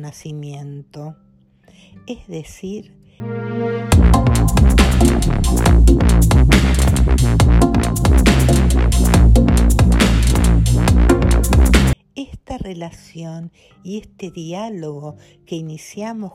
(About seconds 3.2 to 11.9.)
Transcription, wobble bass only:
3.92 A#1
4.57 C2
5.44 A#1
6.31 C2
7.18 A#1
7.40 A#1
8.05 C2
8.65 B1
8.92 A#1
9.79 A#1
10.88 A#1
11.53 C2

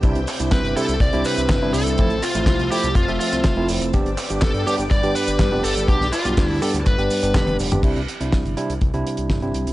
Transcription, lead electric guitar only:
0.52 B4
0.77 A4
1.01 D5
1.25 B4
1.74 A4
2.23 F4
2.47 F4
2.71 G4
2.96 F4
3.20 F4
4.42 A4
4.67 G4
4.91 D5
5.15 B4
5.64 A4
5.89 G4
6.13 F4
6.47 E4
6.62 A4
6.87 B4

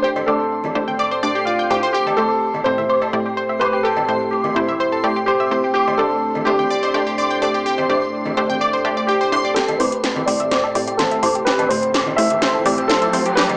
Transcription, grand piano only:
0.02 C5
0.26 A4
1.45 F4
1.93 G4
2.17 A4
2.64 C5
3.60 B4
3.83 A4
4.31 G4
4.55 E4
5.26 G4
5.74 G4
5.98 A4
6.45 G4
9.07 G4
9.54 A4
9.78 B4
10.26 D5
10.97 A4
11.45 B4
11.69 C5
12.16 E5
12.88 A4
13.35 B4

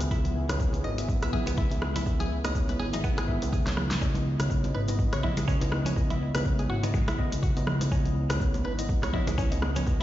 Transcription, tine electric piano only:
0.11 B3 G#4 E5
0.49 B3 G#4 C#5
0.98 B3 G#4 E5
1.33 B3 G#4 E5
1.71 B3 G#4 E5
2.06 B3 G#4 E5
2.44 B3 G#4 C#5
2.93 B3 G#4 E5
3.28 B3 G#4 E5
3.66 B3 G#4 C#5
4.01 B3 E4 D#5
4.40 B3 E4 C#5
4.88 B3 E4 D#5
5.23 B3 E4 D#5
5.61 B3 E4 D#5
5.96 B3 E4 D#5
6.35 B3 E4 C#5
6.83 B3 E4 D#5
7.18 B3 E4 D#5
7.57 B3 E4 D#5
7.92 B3 E4 D#5
8.30 B3 E4 C#5
8.79 B3 E4 D#5
9.14 B3 E4 D#5
9.52 B3 E4 D#5
9.87 B3 E4 D#5

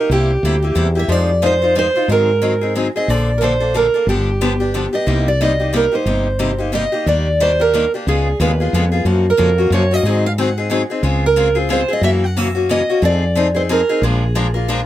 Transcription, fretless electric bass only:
0.09 C2
0.43 D2
0.76 E2
1.08 F2
2.08 G#2
3.08 A#1
4.07 G1
5.07 C2
6.05 G1
7.06 D#2
8.07 C#2
8.40 D#2
8.73 F2
9.05 F#2
9.39 F2
9.70 F#2
10.03 G#2
11.03 C#2
12.01 F#2
13.02 F2
14.02 A#1

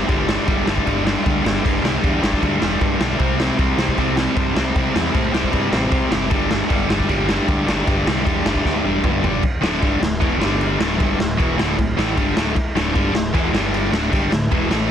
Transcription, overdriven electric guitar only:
0.07 G2 D3 G3
0.27 G2 D3 G3
0.47 G2 D3 G3
0.66 G2 D3 G3
0.85 G2 D3 G3
1.04 G2 D3 G3
1.24 G2 D3 G3
1.43 G2 D3 G3
1.64 G2 D3 G3
1.83 G2 D3 G3
2.03 G2 D3 G3
2.22 G2 D3 G3
2.41 G2 D3 G3
2.60 G2 D3 G3
2.80 G2 D3 G3
3.00 G2 D3 G3
3.19 C3 G3 C4
3.39 C3 G3 C4
3.59 C3 G3 C4
3.79 C3 G3 C4
3.98 C3 G3 C4
4.16 C3 G3 C4
4.36 C3 G3 C4
4.55 C3 G3 C4
4.75 C3 G3 C4
4.94 C3 G3 C4
5.13 C3 G3 C4
5.32 C3 G3 C4
5.51 C3 G3 C4
5.71 C3 G3 C4
5.90 C3 G3 C4
6.10 C3 G3 C4
6.30 G2 D3 G3
6.49 G2 D3 G3
6.69 G2 D3 G3
6.88 G2 D3 G3
7.09 G2 D3 G3
7.28 G2 D3 G3
7.47 G2 D3 G3
7.68 G2 D3 G3
7.87 G2 D3 G3
8.07 G2 D3 G3
8.26 G2 D3 G3
8.45 G2 D3 G3
8.65 G2 D3 G3
8.84 G2 D3 G3
9.05 G2 D3 G3
9.23 G2 D3 G3
9.61 D2 A2 D3
9.81 G2 D3 G3
10.01 D2 A2
10.21 E2 B2 E3
10.39 G2 D3 G3
10.80 D2 A2 D3
10.98 G2 D3 G3
11.19 D2 A2
11.37 E2 B2 E3
11.57 D2 A2 D3
11.77 D2 A2
11.96 A2 E3 A3
12.16 G2 D3 G3
12.36 D2 A2 D3
12.75 D2 A2 D3
12.94 G2 D3 G3
13.13 D2 A2
13.33 E2 B2 E3
13.53 G2 D3 G3
13.92 D2 A2 D3
14.12 G2 D3 G3
14.31 D2 A2
14.51 E2 B2 E3
14.70 A2 E3 A3

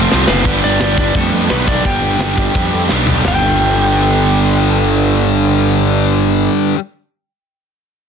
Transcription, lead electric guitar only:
0.28 B3 B4
0.64 D4 D5
0.99 D4 D5
1.16 A3 A4
1.50 B3 B4
1.67 D4 D5
1.85 G4 G5
3.28 G5

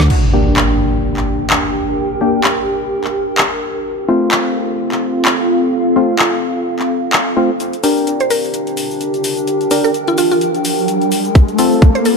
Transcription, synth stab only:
0.33 A#3 D4 G4
2.21 A#3 D4 G4
4.08 A3 C4 F4
5.96 A3 C4 F4
7.37 A3 C4 F4
7.83 D4 G4 A#4
9.71 D4 G4 A#4
11.59 C4 F4 A4

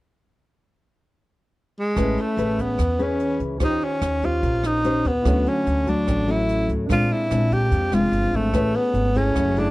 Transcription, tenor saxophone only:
1.79 G#3
2.21 A3
2.61 B3
3.03 C#4
3.64 D#4
3.84 C#4
4.25 F4
4.66 D#4
5.07 B3
5.48 C#4
5.90 D4
6.31 E4
6.92 F4
7.12 E4
7.53 G4
7.94 F4
8.36 A3
8.76 B3
9.17 C#4
9.59 D4

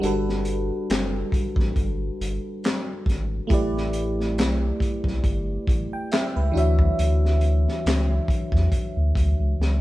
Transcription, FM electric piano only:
0.00 G3 D4 F#4
0.05 A4 B4
3.47 A3 E4 G4
3.52 B4 D5
5.93 G5
6.12 E5
6.36 B4
6.52 E3 D4 F#4
6.57 C#5 E5

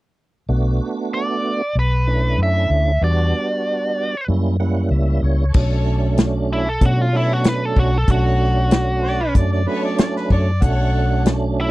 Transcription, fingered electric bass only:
0.49 B1
1.75 B1
2.38 F#2
2.70 D2
3.01 E2
4.28 F#2
4.91 C#2
5.22 C#2
5.55 B1
6.81 B2
7.77 B1
8.08 B1
9.35 F#2
10.30 F#2
10.62 B1

